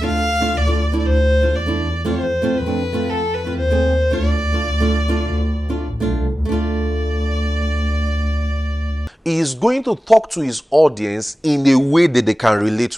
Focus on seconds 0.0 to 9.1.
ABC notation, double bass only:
X:1
M:4/4
L:1/16
Q:1/4=111
K:Dm
V:1 name="Double bass" clef=bass
D,,4 D,,4 D,,4 E,,4 | F,,4 F,,4 F,,4 _E,,4 | D,,4 D,,4 D,,4 A,,, =B,,, C,, D,, | D,,16 |]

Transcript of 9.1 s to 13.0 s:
he is going to talk to his audience in a way that they can relate